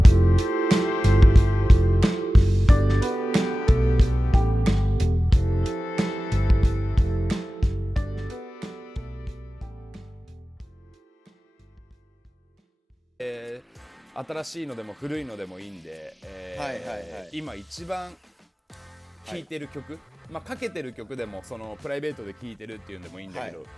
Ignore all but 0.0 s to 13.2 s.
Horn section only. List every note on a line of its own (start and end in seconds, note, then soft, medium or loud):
0.04 2.31 A3 medium
0.04 2.31 G4 medium
0.04 2.31 C5 medium
2.70 4.96 D3 medium
2.70 4.96 B3 medium
2.70 4.96 G4 medium
5.32 7.59 E3 medium
5.32 7.59 C4 medium
5.32 7.59 A4 loud
7.97 10.23 B3 medium
7.97 10.23 A4 medium
7.97 10.23 D5 loud
10.59 12.86 A3 medium
10.59 12.86 G4 medium
10.59 12.86 C5 loud